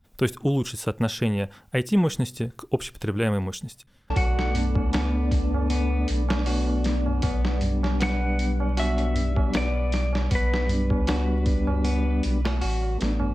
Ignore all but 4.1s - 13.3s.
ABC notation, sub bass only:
X:1
M:4/4
L:1/16
Q:"Swing 16ths" 1/4=78
K:Glyd
V:1 name="Sub bass" clef=bass
B,,,3 C,,6- C,, B,,,6 | B,,,16 | B,,,3 C,,6- C,, B,,,2 A,,,2 A,,,2 |]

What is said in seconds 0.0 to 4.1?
то есть улучшить соотношение IT-мощности к общепотребляемой мощности.